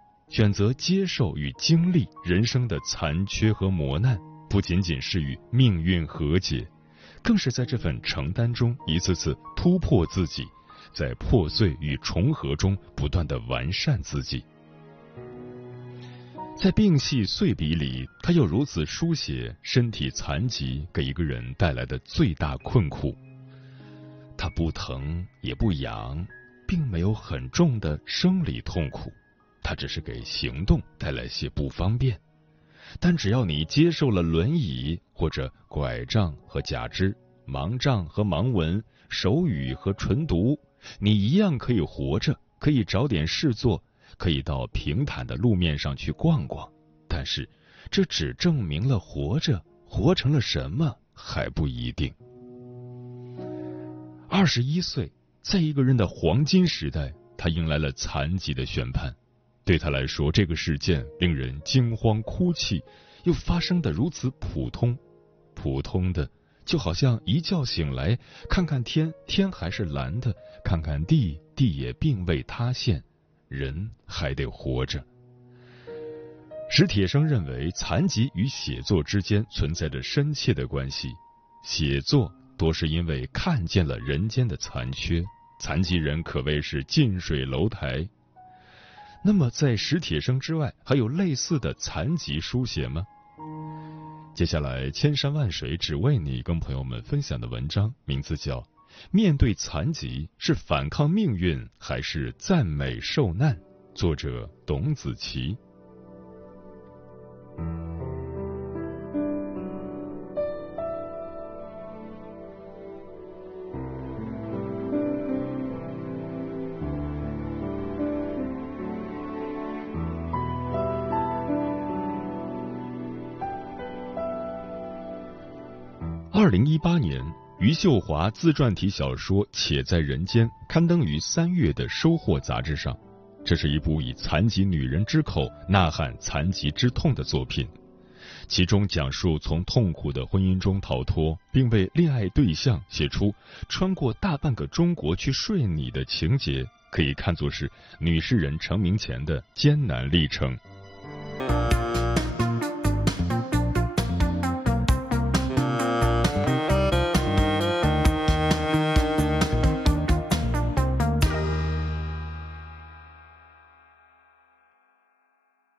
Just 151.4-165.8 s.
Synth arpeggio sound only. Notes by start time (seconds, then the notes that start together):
151.49 D4
151.71 F4
152.17 D#4
152.39 F4
152.61 D4
152.84 D4
153.30 C4
153.52 D4
153.75 F4
153.98 A#3
154.20 D4
154.43 C4
154.66 A#3
154.88 C4
155.11 A#3
155.34 C4
155.57 D4
155.79 C4
156.02 D4
156.24 D4
156.46 D#4
156.69 D#4
157.15 F4
157.37 D#4
157.82 D4
158.04 D#4
158.50 D4
158.73 D#4
158.96 D4
159.18 D4
159.63 C4
159.85 D4
160.08 F4
160.31 A#3
160.54 D4
160.77 C4
161.00 A#3
161.22 D#4 G4
161.30 A#4 D#5